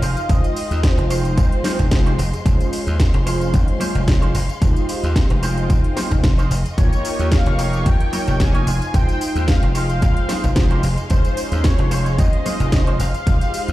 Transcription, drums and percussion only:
0.02 open hi-hat, tambourine
0.16 closed hi-hat, tambourine, shaker
0.29 kick, closed hi-hat, tambourine
0.44 closed hi-hat, tambourine, shaker
0.56 open hi-hat, tambourine
0.71 closed hi-hat, tambourine, shaker
0.83 kick, snare, closed hi-hat, tambourine, shaker
0.98 closed hi-hat, shaker
1.10 open hi-hat, tambourine
1.25 closed hi-hat, tambourine, shaker
1.37 kick, closed hi-hat, tambourine, shaker
1.52 closed hi-hat, shaker
1.64 snare, open hi-hat, tambourine, high conga, low conga
1.79 kick, closed hi-hat, tambourine, shaker
1.91 kick, snare, closed hi-hat, tambourine, shaker
2.07 closed hi-hat, shaker
2.19 open hi-hat, tambourine
2.33 closed hi-hat, tambourine, shaker
2.46 kick, closed hi-hat, tambourine, shaker
2.60 closed hi-hat, tambourine, shaker
2.73 open hi-hat, tambourine
2.87 closed hi-hat, tambourine, shaker
2.99 kick, snare, closed hi-hat, tambourine, shaker
3.14 closed hi-hat, shaker
3.27 open hi-hat, tambourine
3.41 closed hi-hat, tambourine, shaker
3.53 kick, closed hi-hat, tambourine, shaker
3.68 closed hi-hat, shaker
3.80 open hi-hat, tambourine, high conga, low conga
3.95 closed hi-hat, tambourine, shaker
4.08 kick, snare, closed hi-hat, tambourine
4.22 closed hi-hat, shaker
4.35 open hi-hat, tambourine
4.49 closed hi-hat, tambourine, shaker
4.62 kick, closed hi-hat, tambourine, shaker
4.76 closed hi-hat, tambourine
4.89 open hi-hat, tambourine
5.02 closed hi-hat, tambourine, shaker
5.15 kick, snare, closed hi-hat, tambourine, shaker
5.30 closed hi-hat, shaker
5.43 open hi-hat, tambourine
5.58 closed hi-hat, tambourine, shaker
5.70 kick, closed hi-hat, tambourine, shaker
5.84 closed hi-hat, shaker
5.97 snare, open hi-hat, tambourine, high conga, low conga
6.11 kick, closed hi-hat, tambourine, shaker
6.24 kick, snare, closed hi-hat, tambourine, shaker
6.39 closed hi-hat, tambourine, shaker
6.51 open hi-hat, tambourine
6.66 closed hi-hat, tambourine, shaker
6.78 kick, closed hi-hat, tambourine, shaker
6.93 closed hi-hat, tambourine
7.05 open hi-hat, tambourine
7.19 closed hi-hat, tambourine, shaker
7.32 kick, snare, closed hi-hat, tambourine, shaker
7.46 closed hi-hat, shaker
7.59 open hi-hat, tambourine
7.73 closed hi-hat, tambourine, shaker
7.86 kick, closed hi-hat, tambourine, shaker
8.00 closed hi-hat, shaker
8.13 open hi-hat, tambourine, high conga, low conga
8.27 closed hi-hat, tambourine, shaker
8.40 kick, snare, closed hi-hat, tambourine, shaker
8.55 closed hi-hat, shaker
8.67 open hi-hat, tambourine
8.82 closed hi-hat, tambourine, shaker
8.94 kick, closed hi-hat, tambourine, shaker
9.09 closed hi-hat, tambourine, shaker
9.21 open hi-hat, tambourine
9.36 closed hi-hat, tambourine, shaker
9.48 kick, snare, closed hi-hat, tambourine
9.63 closed hi-hat, shaker
9.75 open hi-hat, tambourine
9.89 closed hi-hat, tambourine, shaker
10.02 kick, closed hi-hat, tambourine
10.17 closed hi-hat, shaker
10.29 snare, open hi-hat, tambourine, high conga, low conga
10.44 kick, closed hi-hat, tambourine, shaker
10.56 kick, snare, closed hi-hat, tambourine, shaker
10.71 closed hi-hat, shaker
10.83 open hi-hat, tambourine
10.98 closed hi-hat, tambourine, shaker
11.10 kick, closed hi-hat, tambourine, shaker
11.25 closed hi-hat, tambourine, shaker
11.37 open hi-hat, tambourine
11.52 closed hi-hat, tambourine, shaker
11.64 kick, snare, closed hi-hat, tambourine, shaker
11.79 closed hi-hat, shaker
11.91 open hi-hat, tambourine
12.06 closed hi-hat, tambourine, shaker
12.18 kick, closed hi-hat, tambourine, shaker
12.33 closed hi-hat, shaker
12.46 open hi-hat, tambourine, high conga, low conga
12.60 closed hi-hat, tambourine, shaker
12.72 kick, snare, closed hi-hat, tambourine, shaker
12.87 closed hi-hat, shaker
13.00 open hi-hat, tambourine
13.14 closed hi-hat, tambourine, shaker
13.27 kick, closed hi-hat, tambourine, shaker
13.41 closed hi-hat, tambourine
13.54 open hi-hat, tambourine
13.68 closed hi-hat, tambourine, shaker

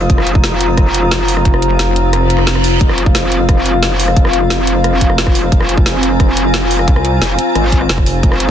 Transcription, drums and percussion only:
0.10 kick, closed hi-hat
0.18 cross-stick
0.27 closed hi-hat
0.35 kick
0.44 snare, closed hi-hat
0.61 closed hi-hat
0.78 kick, cross-stick, closed hi-hat
0.94 closed hi-hat
1.11 snare, closed hi-hat
1.28 open hi-hat
1.37 cross-stick
1.45 kick, closed hi-hat
1.54 cross-stick
1.62 closed hi-hat
1.79 snare, closed hi-hat
1.96 closed hi-hat
2.13 cross-stick, closed hi-hat
2.30 closed hi-hat
2.39 cross-stick
2.47 snare, closed hi-hat
2.55 cross-stick
2.64 open hi-hat
2.81 kick, closed hi-hat
2.89 cross-stick
2.98 closed hi-hat
3.06 kick
3.15 snare, closed hi-hat
3.32 closed hi-hat
3.49 kick, cross-stick, closed hi-hat
3.66 closed hi-hat
3.83 snare, closed hi-hat
4.00 open hi-hat
4.08 cross-stick
4.16 kick, closed hi-hat
4.25 cross-stick
4.33 closed hi-hat
4.50 snare, closed hi-hat
4.67 closed hi-hat
4.84 cross-stick, closed hi-hat
5.01 kick, closed hi-hat
5.10 cross-stick
5.18 snare, closed hi-hat
5.27 kick, cross-stick
5.35 open hi-hat
5.52 kick, closed hi-hat
5.61 cross-stick
5.69 closed hi-hat
5.77 kick
5.86 snare, closed hi-hat
6.03 closed hi-hat
6.20 kick, cross-stick, closed hi-hat
6.37 closed hi-hat
6.54 snare, closed hi-hat
6.71 open hi-hat
6.79 cross-stick
6.88 kick, closed hi-hat
6.96 cross-stick
7.05 closed hi-hat
7.22 snare, closed hi-hat
7.39 closed hi-hat
7.55 cross-stick, closed hi-hat
7.72 kick, closed hi-hat
7.81 cross-stick
7.89 snare, closed hi-hat
7.98 kick, cross-stick
8.06 open hi-hat
8.23 kick, closed hi-hat
8.32 cross-stick
8.40 closed hi-hat

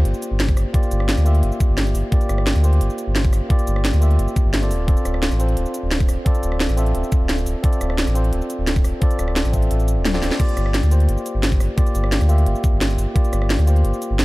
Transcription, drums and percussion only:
0.05 closed hi-hat
0.14 shaker
0.22 closed hi-hat, shaker
0.40 snare, closed hi-hat
0.49 kick, shaker
0.57 cross-stick, open hi-hat, shaker
0.74 kick, closed hi-hat
0.83 closed hi-hat, shaker
0.91 closed hi-hat, shaker
1.00 cross-stick
1.09 snare, closed hi-hat
1.17 cross-stick, closed hi-hat, shaker
1.26 closed hi-hat, shaker
1.35 closed hi-hat
1.43 closed hi-hat
1.52 shaker
1.60 kick, closed hi-hat, shaker
1.78 snare, closed hi-hat
1.86 shaker
1.95 open hi-hat, shaker
2.12 kick, closed hi-hat
2.21 closed hi-hat, shaker
2.29 cross-stick, closed hi-hat, shaker
2.38 cross-stick
2.47 snare, closed hi-hat
2.55 closed hi-hat, shaker
2.64 closed hi-hat, shaker
2.73 closed hi-hat
2.81 closed hi-hat
2.90 shaker
2.98 closed hi-hat, shaker
3.15 snare, closed hi-hat
3.24 kick, shaker
3.33 cross-stick, open hi-hat, shaker
3.50 kick, closed hi-hat
3.59 closed hi-hat, shaker
3.67 closed hi-hat, shaker
3.76 cross-stick
3.85 snare, closed hi-hat
3.93 cross-stick, closed hi-hat, shaker
4.02 closed hi-hat, shaker
4.11 closed hi-hat
4.19 closed hi-hat
4.28 shaker
4.36 kick, closed hi-hat, shaker
4.54 snare, closed hi-hat
4.62 shaker
4.71 open hi-hat, shaker
4.88 kick, closed hi-hat
4.97 closed hi-hat, shaker
5.05 cross-stick, closed hi-hat, shaker
5.14 cross-stick
5.23 snare, closed hi-hat
5.31 cross-stick, closed hi-hat, shaker
5.40 closed hi-hat, shaker
5.49 closed hi-hat
5.57 closed hi-hat
5.66 shaker
5.74 closed hi-hat, shaker
5.91 snare, closed hi-hat
6.00 kick, shaker
6.09 cross-stick, open hi-hat, shaker
6.26 kick, closed hi-hat
6.35 closed hi-hat, shaker
6.43 closed hi-hat, shaker
6.52 cross-stick
6.60 snare, closed hi-hat
6.69 cross-stick, closed hi-hat, shaker
6.78 closed hi-hat, shaker
6.86 closed hi-hat
6.95 closed hi-hat
7.04 shaker
7.12 kick, closed hi-hat, shaker
7.29 snare, closed hi-hat
7.38 shaker
7.46 open hi-hat, shaker
7.64 kick, closed hi-hat
7.73 closed hi-hat, shaker
7.81 cross-stick, closed hi-hat, shaker
7.90 cross-stick
7.98 snare, closed hi-hat
8.07 cross-stick, closed hi-hat, shaker
8.15 closed hi-hat, shaker
8.24 closed hi-hat
8.33 closed hi-hat
8.42 shaker
8.50 closed hi-hat, shaker
8.67 snare, closed hi-hat
8.76 kick, shaker
8.84 cross-stick, open hi-hat, shaker
9.02 kick, closed hi-hat
9.11 closed hi-hat, shaker
9.19 cross-stick, closed hi-hat, shaker
9.28 cross-stick
9.36 snare, closed hi-hat
9.45 closed hi-hat, shaker
9.53 kick, closed hi-hat, shaker
9.62 closed hi-hat
9.71 closed hi-hat
9.80 closed hi-hat, shaker
9.88 closed hi-hat, shaker
10.05 snare, closed hi-hat, high tom
10.14 snare, shaker
10.22 snare, open hi-hat, shaker
10.31 snare
10.40 kick, closed hi-hat, crash
10.49 closed hi-hat, shaker
10.57 cross-stick, closed hi-hat, shaker
10.66 cross-stick
10.74 snare, closed hi-hat
10.83 cross-stick, closed hi-hat, shaker
10.91 closed hi-hat, shaker
11.00 closed hi-hat
11.09 closed hi-hat
11.18 shaker
11.26 closed hi-hat, shaker
11.43 snare, closed hi-hat
11.52 kick, shaker
11.60 cross-stick, open hi-hat, shaker
11.78 kick, closed hi-hat
11.87 closed hi-hat, shaker
11.95 closed hi-hat, shaker
12.04 cross-stick
12.12 snare, closed hi-hat
12.21 cross-stick, closed hi-hat, shaker
12.29 closed hi-hat, shaker
12.38 closed hi-hat
12.46 closed hi-hat
12.55 shaker
12.64 kick, closed hi-hat, shaker
12.81 snare, closed hi-hat
12.90 shaker
12.98 open hi-hat, shaker
13.16 kick, closed hi-hat
13.25 closed hi-hat, shaker
13.33 cross-stick, closed hi-hat, shaker
13.42 cross-stick
13.50 snare, closed hi-hat
13.59 cross-stick, closed hi-hat, shaker
13.67 closed hi-hat, shaker
13.76 closed hi-hat
13.85 closed hi-hat
13.93 shaker
14.02 closed hi-hat, shaker
14.19 snare, closed hi-hat

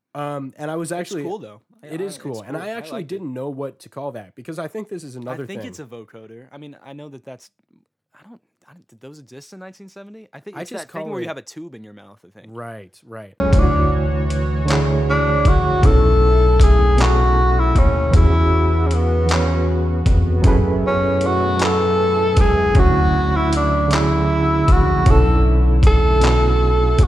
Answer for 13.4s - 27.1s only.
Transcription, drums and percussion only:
13.53 kick, closed hi-hat
14.30 closed hi-hat
14.68 clap, closed hi-hat
15.45 kick, closed hi-hat
15.83 kick, closed hi-hat
16.60 kick, closed hi-hat
16.98 clap, closed hi-hat
17.76 kick, closed hi-hat
18.13 kick, closed hi-hat
18.91 closed hi-hat
19.29 clap, closed hi-hat
20.06 kick, closed hi-hat
20.44 kick, closed hi-hat
21.21 closed hi-hat
21.59 clap, closed hi-hat
22.37 kick, closed hi-hat
22.75 kick, closed hi-hat
23.53 closed hi-hat
23.91 clap, closed hi-hat
24.68 kick, closed hi-hat
25.06 kick, closed hi-hat
25.83 kick, closed hi-hat
26.21 clap, closed hi-hat
26.98 kick, closed hi-hat

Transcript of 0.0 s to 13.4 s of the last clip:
Um, and I was actually it's cool though. I- It is I- cool, and I actually it. didn't know what to call that because I think this is another I think thing. it's a vocoder. I mean, I know that that's. I don't. I don't did those exist in 1970? I think I it's just that thing call where you have a tube in your mouth. I think. right, right.